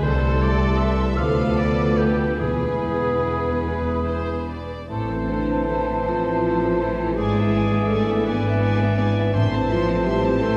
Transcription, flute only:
0.06 C6
1.18 D6
2.42 B5
4.89 A5
7.18 G#5
8.26 G#5
9.35 A5
10.43 A5

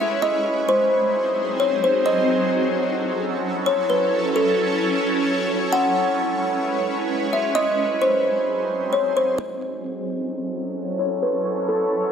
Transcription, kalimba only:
0.00 E5
0.22 D#5
0.69 C5
1.60 C#5
1.84 C5
2.06 D#5
3.66 C#5
3.90 B4
4.36 A4
5.73 F#5
7.33 E5
7.55 D#5
8.02 C5
8.93 C#5
9.17 C5
9.38 D#5
10.99 C#5
11.22 B4
11.69 A4

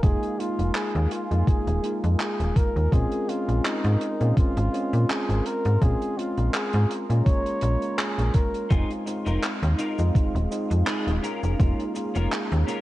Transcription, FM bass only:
0.03 F1
0.59 F1
0.95 D#2
1.31 F2
1.67 D#1
2.04 F2
2.40 D#1
2.76 D#2
2.92 A#1
3.48 A#1
3.84 G#2
4.21 A#2
4.37 G#1
4.57 G#1
4.93 A#2
5.29 G#1
5.65 G#2
5.82 A#1
6.38 A#1
6.74 G#2
7.10 A#2
7.62 A#1
8.18 A#1
8.71 F1
9.27 F1
9.63 D#2
9.99 F2
10.15 D#1
10.35 D#1
10.71 F2
11.07 D#1
11.43 F1
11.60 F1
12.16 F1
12.52 D#2

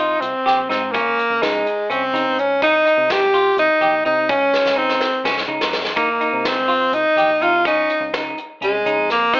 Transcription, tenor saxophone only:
Already playing: D#4
0.20 C4
0.70 C4
0.92 A#3
1.42 G#3
1.91 C4
2.39 C#4
2.63 D#4
3.11 G4
3.59 D#4
4.06 D#4
4.30 C#4
4.77 C4
5.96 A#3
6.46 C4
6.94 D#4
7.43 F4
7.67 D#4
8.64 G#3
9.11 A#3
9.35 C4

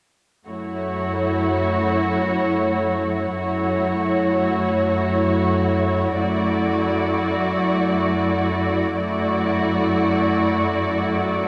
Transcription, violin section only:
0.49 F#4 C#5
3.37 F#4 C#5
6.18 F#4 D5
8.98 F#4 D5

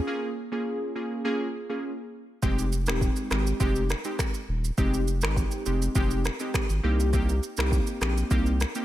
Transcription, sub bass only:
2.43 F1
2.87 D#1
3.31 G#1
3.60 F1
4.49 D#1
4.78 F1
5.23 G#1
5.66 F1
5.95 F1
6.70 G#1
6.84 C2
7.58 C2
8.01 A#1
8.31 C2

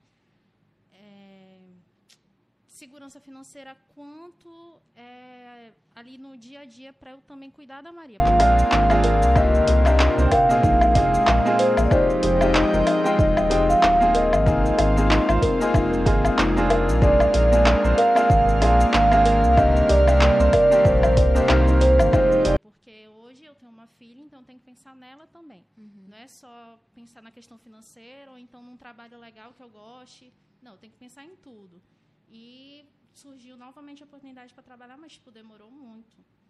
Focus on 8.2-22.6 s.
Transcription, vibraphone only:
Already playing: F5
9.37 D#5
10.26 G5
10.33 F5
11.59 C5
11.85 D5
11.92 C5
12.55 D#5
13.19 D#5
13.69 F5
14.15 D#5
17.02 D5
17.98 F5
18.93 F5
19.57 D#5
19.89 D5
20.53 D5
20.84 C5
21.81 C5
22.13 C5
22.45 D5

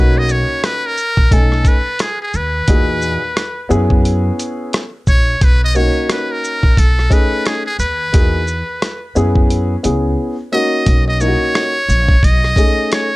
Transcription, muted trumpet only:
0.00 B4
0.18 D#5
0.31 C#5
0.65 B4
0.86 A#4
1.33 A4
1.68 B4
2.01 G#4
2.22 G#4
2.36 B4
5.09 C#5
5.44 B4
5.64 D#5
5.76 C#5
6.12 B4
6.32 A#4
6.79 A4
7.13 B4
7.47 G#4
7.66 G#4
7.80 B4
10.53 D#5
11.08 D#5
11.21 C#5
12.25 D#5
12.93 C#5

